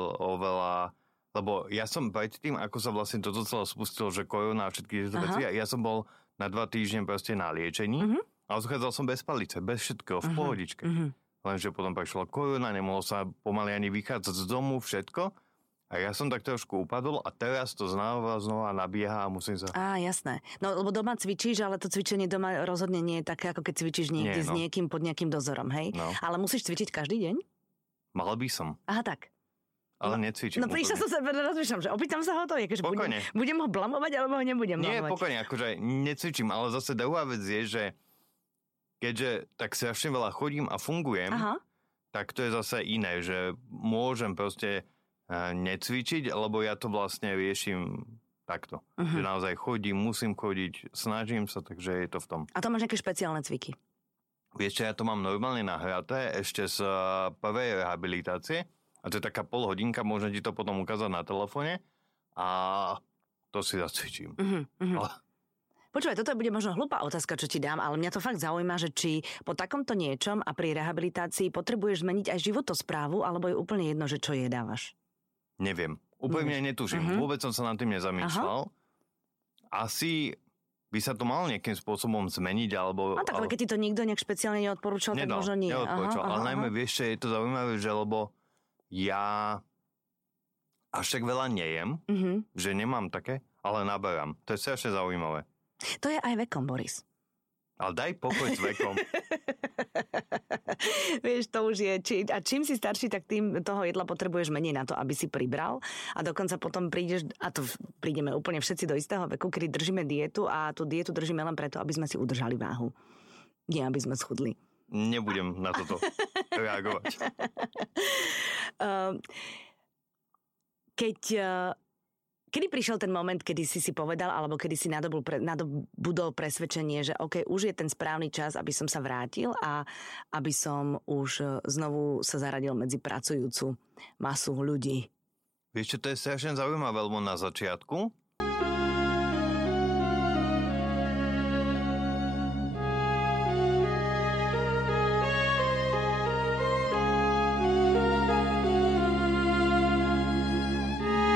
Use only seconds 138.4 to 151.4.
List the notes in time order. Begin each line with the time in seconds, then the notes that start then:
Already playing: C#2 G#4 G#5
138.61 C#2 F4 F5 G#5
139.32 D#4 D#5
139.65 F#4 F#5
139.99 F4 F5
140.34 D#4 D#5
140.69 C#4 C#5 F5
141.05 D#5
141.40 C#5
141.75 F#5
142.77 C2 G#4 F5 G#5
143.48 F#4 F#5
143.83 G#4 D#5 G#5
144.53 A#4 A#5
144.88 G#4 D#5 G#5
145.24 C#5 C#6
145.58 C5 C6
145.93 G#4 G#5
146.25 A#4 A#5
146.60 C5 C6
146.92 C#2 G#4 F5 G#5
147.60 F#4
147.64 F#5
147.94 A#4 A#5
148.28 G#4 G#5
148.63 F#4 F#5
148.97 F4 F5
150.02 G#5
151.01 D2 G#4 G#5 A#5